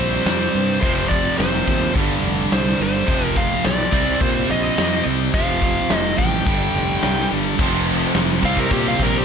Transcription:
0.00 0.20 A#1 medium
0.00 0.23 C3 medium
0.00 0.24 G3 medium
0.00 0.24 C4 loud
0.00 1.91 C4 medium
0.00 1.91 G4 medium
0.00 0.78 C5 medium
0.00 0.81 D5 medium
0.26 0.48 F2 medium
0.26 0.81 C3 medium
0.26 0.81 G3 medium
0.26 0.82 C4 medium
0.26 snare loud
0.26 open hi-hat medium
0.55 0.77 G2 medium
0.80 1.27 F1 loud
0.80 1.65 F2 medium
0.80 1.66 C3 loud
0.80 1.93 F3 medium
0.80 1.08 C5 medium
0.80 kick loud
0.80 open hi-hat medium
0.84 1.66 F3 loud
1.09 1.38 D5 medium
1.09 kick medium
1.38 1.61 F1 medium
1.38 1.91 C5 medium
1.38 snare loud
1.38 open hi-hat medium
1.67 1.90 D#2 medium
1.67 1.93 F2 medium
1.67 1.94 C3 medium
1.67 1.94 F3 medium
1.67 kick medium
1.94 2.18 G1 medium
1.94 2.77 G2 medium
1.94 2.78 D3 medium
1.94 3.07 G3 medium
1.94 2.78 G3 medium
1.94 3.07 D4 medium
1.94 3.07 A4 medium
1.94 kick loud
1.94 open hi-hat medium
2.23 2.45 F1 medium
2.52 2.74 C2 medium
2.52 2.81 C5 medium
2.52 snare loud
2.52 open hi-hat medium
2.79 3.02 G1 medium
2.79 3.07 G2 medium
2.79 3.07 D3 medium
2.79 3.06 G3 medium
2.79 3.27 C5 medium
3.08 3.53 F1 loud
3.08 3.91 F2 loud
3.08 3.91 C3 loud
3.08 3.93 F3 medium
3.08 3.92 F3 loud
3.08 6.44 C4 medium
3.08 6.43 G4 medium
3.08 kick loud
3.08 open hi-hat medium
3.27 3.39 A#4 medium
3.36 3.66 F5 loud
3.36 kick medium
3.64 3.87 B1 medium
3.64 4.21 D5 loud
3.64 snare loud
3.64 open hi-hat medium
3.92 4.15 C2 loud
3.92 4.75 C3 loud
3.92 4.76 G3 loud
3.92 4.76 C4 loud
3.92 5.33 D#5 medium
3.92 kick medium
4.21 4.43 A#2 medium
4.21 4.50 C5 medium
4.21 kick loud
4.21 open hi-hat medium
4.50 4.72 A#1 medium
4.50 5.02 D#5 medium
4.78 5.00 F2 medium
4.78 5.32 C3 medium
4.78 5.33 G3 medium
4.78 5.33 C4 medium
4.78 snare loud
4.78 open hi-hat medium
5.06 5.28 C2 loud
5.33 5.78 F1 loud
5.33 6.16 F2 medium
5.33 6.17 C3 loud
5.33 6.46 F3 medium
5.33 6.16 F3 loud
5.33 5.97 F5 loud
5.33 kick loud
5.33 open hi-hat medium
5.62 kick medium
5.90 6.13 F1 medium
5.90 snare loud
5.90 open hi-hat medium
5.97 6.18 D#5 loud
6.17 6.40 A1 medium
6.17 6.45 F2 medium
6.17 6.45 C3 medium
6.17 6.44 F3 medium
6.17 7.27 G5 loud
6.17 kick medium
6.45 6.69 G1 medium
6.45 7.28 G2 medium
6.45 7.29 D3 medium
6.45 7.58 G3 medium
6.45 7.29 G3 medium
6.45 7.58 D4 medium
6.45 7.58 A4 medium
6.45 kick loud
6.45 open hi-hat medium
6.74 6.96 F1 medium
7.03 7.25 C2 medium
7.03 snare loud
7.03 open hi-hat medium
7.30 7.54 G1 medium
7.30 7.58 G2 medium
7.30 7.58 D3 medium
7.30 7.57 G3 medium
7.58 8.04 F1 loud
7.58 8.41 F2 medium
7.58 8.41 C3 medium
7.58 8.42 F3 medium
7.58 8.43 F3 loud
7.58 8.41 C4 medium
7.58 9.24 G4 medium
7.58 kick loud
7.58 crash loud
7.58 crash medium
7.87 crash medium
8.15 8.37 F1 medium
8.15 snare loud
8.15 crash medium
8.42 8.65 C2 medium
8.42 9.24 C3 medium
8.42 9.24 G3 loud
8.42 9.24 C4 medium
8.42 9.24 C4 loud
8.42 9.24 D5 medium
8.42 8.58 F5 loud
8.42 kick medium
8.42 crash medium
8.57 8.72 A#4 medium
8.57 kick medium
8.71 8.93 A#2 medium
8.71 8.86 G4 medium
8.71 kick loud
8.71 crash medium
8.86 9.00 F5 loud
8.86 snare soft
8.99 9.22 A#1 medium
8.99 9.18 A#4 medium
8.99 kick medium
8.99 crash medium
9.18 9.24 G4 medium

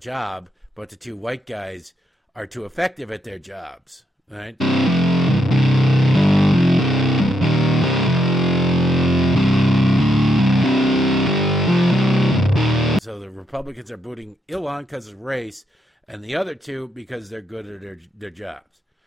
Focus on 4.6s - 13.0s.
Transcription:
4.60 4.87 C2 medium
4.60 4.87 G2 medium
4.60 4.87 C3 loud
4.87 5.26 F2 loud
4.87 5.26 C3 loud
4.87 5.26 F3 loud
5.28 5.47 C2 medium
5.28 5.47 G2 medium
5.51 6.14 C2 loud
5.51 6.14 G2 loud
5.51 6.15 C3 loud
6.16 6.53 G2 loud
6.16 6.54 D3 loud
6.16 6.54 G3 loud
6.54 6.78 F2 loud
6.54 6.78 C3 loud
6.54 6.79 F3 loud
6.79 7.18 C2 loud
6.79 7.18 G2 loud
6.79 7.18 C3 loud
7.19 7.39 C2 medium
7.19 7.39 G2 medium
7.43 7.82 D#2 medium
7.43 7.82 A#2 medium
7.43 7.82 D#3 loud
7.83 8.07 C2 medium
7.83 8.07 G2 medium
7.83 8.06 C3 loud
8.07 9.34 F2 loud
8.07 9.34 C3 loud
8.07 9.35 F3 loud
9.35 9.98 C2 medium
9.35 9.99 G2 loud
9.35 9.99 C3 loud
9.99 10.38 D2 medium
9.99 10.38 A2 medium
9.99 10.38 D3 loud
10.38 10.62 C2 medium
10.38 10.63 G2 loud
10.38 10.63 C3 loud
10.63 11.26 C2 loud
10.63 11.25 G2 loud
10.63 11.27 C3 loud
11.27 11.66 G2 medium
11.27 11.66 D3 medium
11.27 11.66 G3 loud
11.68 11.91 F2 medium
11.68 11.91 C3 medium
11.68 11.91 F3 loud
11.92 12.30 C2 loud
11.92 12.31 G2 loud
11.92 12.31 C3 loud
12.32 12.51 C2 medium
12.32 12.51 G2 medium
12.56 12.94 D#2 loud
12.56 12.94 A#2 loud
12.56 12.95 D#3 loud
12.96 12.99 C2 medium

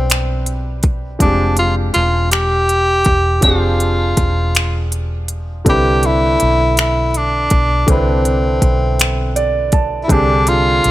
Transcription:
0.00 1.17 B1 medium
0.00 1.17 G3 soft
0.00 0.84 C4 medium
0.00 1.16 C4 medium
0.00 1.18 D4 medium
0.00 1.19 G4 medium
0.00 1.17 B4 soft
0.10 finger snap medium
0.10 closed hi-hat medium
0.46 closed hi-hat soft
0.83 kick medium
0.83 closed hi-hat soft
1.19 1.91 F1 medium
1.19 3.38 F3 medium
1.19 3.39 C4 soft
1.19 3.39 D4 soft
1.19 1.56 D4 medium
1.19 3.40 G4 medium
1.19 kick medium
1.19 closed hi-hat medium
1.24 3.41 G#3 medium
1.57 1.75 F4 medium
1.57 closed hi-hat soft
1.94 3.03 E1 medium
1.94 2.29 F4 medium
1.94 closed hi-hat soft
2.31 3.45 G4 loud
2.31 finger snap loud
2.31 closed hi-hat medium
2.69 closed hi-hat soft
3.05 3.40 E1 medium
3.05 kick medium
3.05 closed hi-hat soft
3.41 4.14 F1 medium
3.41 5.60 F3 medium
3.41 5.61 C4 soft
3.41 5.62 D4 soft
3.41 4.92 F4 medium
3.41 5.62 G4 medium
3.41 kick medium
3.41 closed hi-hat medium
3.46 5.63 G#4 medium
3.80 closed hi-hat soft
4.17 5.62 E1 medium
4.17 kick medium
4.17 closed hi-hat soft
4.55 finger snap medium
4.55 closed hi-hat medium
4.92 closed hi-hat soft
5.28 closed hi-hat soft
5.65 6.36 C2 medium
5.65 7.83 D3 medium
5.65 7.84 C4 medium
5.65 7.85 D4 soft
5.65 kick loud
5.65 closed hi-hat medium
5.69 7.85 E4 soft
5.69 6.07 G4 loud
5.69 7.86 B4 medium
6.03 6.78 E4 loud
6.03 closed hi-hat soft
6.40 7.48 B1 medium
6.40 closed hi-hat medium
6.77 7.19 E4 medium
6.77 finger snap loud
6.77 closed hi-hat medium
7.14 7.91 D4 medium
7.14 closed hi-hat soft
7.50 7.85 B1 medium
7.50 kick medium
7.50 closed hi-hat medium
7.87 8.58 C2 medium
7.87 10.05 D3 medium
7.87 10.06 C4 soft
7.87 9.74 C4 medium
7.87 10.07 D4 soft
7.87 kick medium
7.87 closed hi-hat medium
7.91 10.07 E4 medium
7.91 10.08 B4 medium
8.25 closed hi-hat soft
8.62 10.06 B1 medium
8.62 kick medium
8.62 closed hi-hat soft
8.99 finger snap medium
8.99 closed hi-hat medium
9.36 9.70 D5 medium
9.36 closed hi-hat soft
9.72 10.08 A5 medium
9.72 kick medium
9.72 closed hi-hat soft
10.04 10.90 D3 medium
10.04 10.13 E4 medium
10.09 10.80 C2 medium
10.09 10.90 C4 medium
10.09 10.90 D4 medium
10.09 10.50 D4 medium
10.09 10.90 G4 medium
10.09 10.90 G#4 medium
10.09 kick loud
10.09 closed hi-hat medium
10.47 10.90 F4 loud
10.47 closed hi-hat soft
10.84 10.90 B1 medium
10.84 closed hi-hat soft

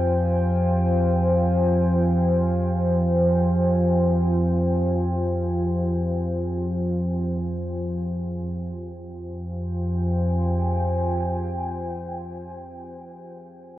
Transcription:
0.00 8.45 F2 medium
0.00 8.44 F3 medium
0.00 8.46 F4 medium
0.00 8.47 C5 medium
0.00 8.47 G5 medium
0.00 8.48 G#5 medium
8.45 12.41 F2 medium
8.45 12.40 F3 medium
8.45 12.42 F4 medium
8.66 12.61 C5 medium
8.85 12.80 G5 medium
9.03 12.98 G#5 medium

